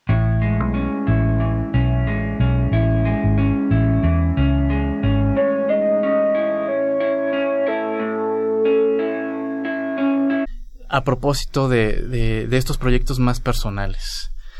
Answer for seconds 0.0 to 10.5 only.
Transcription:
0.09 0.60 A1 medium
0.09 2.73 A2 medium
0.09 1.06 E4 medium
0.42 2.07 G#3 soft
0.60 0.86 B1 medium
0.74 1.73 C#4 medium
1.07 1.61 A1 medium
1.07 2.73 E4 medium
1.40 4.03 E3 medium
1.74 2.06 B1 medium
1.74 2.40 C#4 medium
2.06 2.33 A1 medium
2.06 3.05 G#3 medium
2.40 2.66 B1 medium
2.40 3.37 C#4 medium
2.71 3.13 A1 medium
2.71 3.71 E4 medium
3.05 4.70 G#3 medium
3.24 3.50 G#1 medium
3.38 4.37 C#4 medium
3.71 3.97 A1 medium
3.71 6.34 E4 medium
4.03 4.30 E2 medium
4.03 7.53 E3 medium
4.37 4.90 C#2 medium
4.37 5.03 C#4 medium
4.70 5.69 G#3 medium
5.03 5.30 G#1 medium
5.03 6.03 C#4 medium
5.36 7.98 A2 medium
5.36 5.71 C#5 loud
5.69 6.68 G#3 medium
5.69 6.68 D#5 loud
6.03 7.31 C#4 medium
6.35 6.99 E4 medium
6.68 7.70 C#5 loud
7.00 7.65 E4 medium
7.33 8.64 C#4 medium
7.67 8.98 E4 medium
7.67 9.65 A4 medium
7.99 10.46 A2 medium
8.65 9.96 C#4 medium
8.99 9.64 E4 medium
9.65 10.29 E4 medium
9.98 10.46 C#4 medium
10.30 10.46 E4 medium

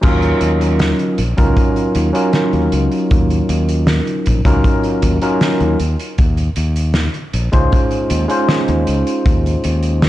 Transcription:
0.01 0.33 D#2 loud
0.01 1.17 F#3 loud
0.01 1.18 C#4 medium
0.01 1.18 D#4 medium
0.01 1.18 F4 medium
0.01 1.19 A#4 loud
0.01 kick loud
0.01 closed hi-hat medium
0.01 crash medium
0.22 closed hi-hat soft
0.41 0.92 D#2 medium
0.41 closed hi-hat loud
0.61 closed hi-hat medium
0.79 snare loud
0.79 closed hi-hat medium
0.99 closed hi-hat soft
1.18 1.33 A#1 medium
1.18 closed hi-hat loud
1.37 1.53 C#2 medium
1.37 2.10 F#3 medium
1.37 2.10 C#4 medium
1.37 2.10 D#4 medium
1.37 2.10 F4 medium
1.37 2.10 A#4 loud
1.37 kick loud
1.37 closed hi-hat medium
1.57 kick loud
1.57 closed hi-hat medium
1.76 closed hi-hat soft
1.95 2.10 D#2 medium
1.95 closed hi-hat medium
2.13 4.40 F#3 medium
2.13 4.40 C#4 medium
2.13 4.40 D#4 medium
2.13 4.41 F4 medium
2.13 4.41 A#4 medium
2.13 closed hi-hat medium
2.33 snare loud
2.33 closed hi-hat medium
2.53 2.68 D#2 loud
2.53 closed hi-hat soft
2.72 2.87 C#2 medium
2.72 closed hi-hat medium
2.91 closed hi-hat medium
3.11 3.40 D#2 loud
3.11 kick loud
3.11 closed hi-hat medium
3.30 closed hi-hat soft
3.49 4.00 D#2 medium
3.49 closed hi-hat medium
3.69 closed hi-hat medium
3.87 snare loud
3.87 closed hi-hat medium
4.07 closed hi-hat soft
4.26 4.41 A#1 medium
4.26 kick medium
4.26 closed hi-hat medium
4.45 4.60 C#2 medium
4.45 5.17 F#3 medium
4.45 5.17 C#4 medium
4.45 5.17 D#4 medium
4.45 5.18 F4 medium
4.45 5.18 A#4 loud
4.45 kick loud
4.45 closed hi-hat medium
4.64 kick loud
4.64 closed hi-hat medium
4.83 closed hi-hat soft
5.02 5.18 D#2 loud
5.02 kick medium
5.02 closed hi-hat loud
5.22 5.77 F#3 medium
5.22 5.77 C#4 medium
5.22 5.77 D#4 medium
5.22 5.78 F4 medium
5.22 5.78 A#4 loud
5.22 closed hi-hat medium
5.41 snare loud
5.41 closed hi-hat medium
5.60 5.75 D#2 loud
5.60 closed hi-hat soft
5.80 5.95 D#2 medium
5.80 closed hi-hat loud
6.00 closed hi-hat medium
6.18 6.48 D#2 loud
6.18 kick loud
6.18 closed hi-hat medium
6.37 closed hi-hat soft
6.56 7.07 D#2 medium
6.56 closed hi-hat loud
6.76 closed hi-hat medium
6.94 snare loud
6.94 closed hi-hat medium
7.14 closed hi-hat soft
7.33 7.48 A#1 medium
7.33 closed hi-hat loud
7.52 7.68 C#2 medium
7.52 8.25 G#3 medium
7.52 8.25 C#4 medium
7.52 8.25 D#4 medium
7.52 8.25 F4 medium
7.52 8.25 C5 loud
7.52 kick loud
7.52 closed hi-hat medium
7.72 kick loud
7.72 closed hi-hat medium
7.91 closed hi-hat soft
8.10 8.25 D#2 loud
8.10 closed hi-hat loud
8.28 10.08 G#3 medium
8.28 10.08 C#4 medium
8.28 10.08 D#4 medium
8.28 10.08 F4 medium
8.28 10.08 C5 medium
8.28 closed hi-hat medium
8.49 snare loud
8.49 closed hi-hat medium
8.68 8.83 D#2 loud
8.68 closed hi-hat soft
8.87 9.02 C#2 medium
8.87 closed hi-hat loud
9.07 closed hi-hat medium
9.26 9.55 D#2 loud
9.26 kick loud
9.26 closed hi-hat medium
9.46 closed hi-hat medium
9.64 10.08 D#2 medium
9.64 closed hi-hat loud
9.83 closed hi-hat medium
10.02 snare loud
10.02 closed hi-hat medium

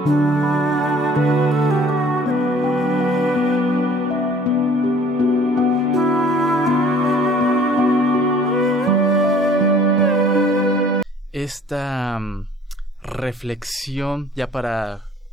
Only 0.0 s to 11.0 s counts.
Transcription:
0.00 0.42 B5 medium
0.05 1.01 D3 medium
0.05 2.24 D3 medium
0.05 2.24 A3 medium
0.05 0.79 D4 medium
0.05 1.17 D4 medium
0.05 2.24 F#4 medium
0.43 1.53 B5 medium
0.80 1.90 A5 medium
1.16 2.11 D3 medium
1.16 1.90 D4 medium
1.16 1.53 B4 medium
1.51 1.72 A4 medium
1.71 1.90 G4 medium
1.89 2.26 F#4 medium
1.89 2.63 F#5 medium
2.25 4.44 F#3 medium
2.25 4.44 B3 medium
2.25 3.21 B3 medium
2.25 4.44 D4 medium
2.25 2.31 C#5 medium
2.30 4.06 B4 medium
2.64 3.74 G5 medium
3.00 4.10 F#5 soft
3.36 4.31 B3 medium
4.11 4.84 E5 medium
4.45 8.83 D3 medium
4.45 8.83 B3 medium
4.45 5.10 B3 medium
4.45 11.03 D4 medium
4.84 5.94 G4 medium
5.20 5.52 B3 medium
5.20 5.93 F#4 medium
5.57 6.52 B3 medium
5.57 6.68 F#5 medium
5.94 6.68 E4 medium
5.94 6.67 F#4 medium
6.67 7.31 B3 medium
6.67 6.86 F4 medium
6.86 8.53 F#4 medium
7.04 8.14 D5 medium
7.41 7.73 B3 medium
7.41 8.13 F#4 medium
7.77 8.73 B3 loud
7.77 8.88 F#5 medium
8.14 8.88 F#4 medium
8.52 8.89 B4 medium
8.86 11.03 G3 medium
8.86 9.51 G3 loud
8.86 11.03 B4 medium
8.86 10.00 D5 loud
9.24 10.35 E5 medium
9.61 9.93 G3 medium
9.61 10.34 D4 medium
9.98 10.93 G3 medium
9.98 10.81 B4 medium
9.98 11.03 D5 medium
10.35 11.03 D4 medium

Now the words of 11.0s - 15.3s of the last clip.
esta mm, reflexión ya para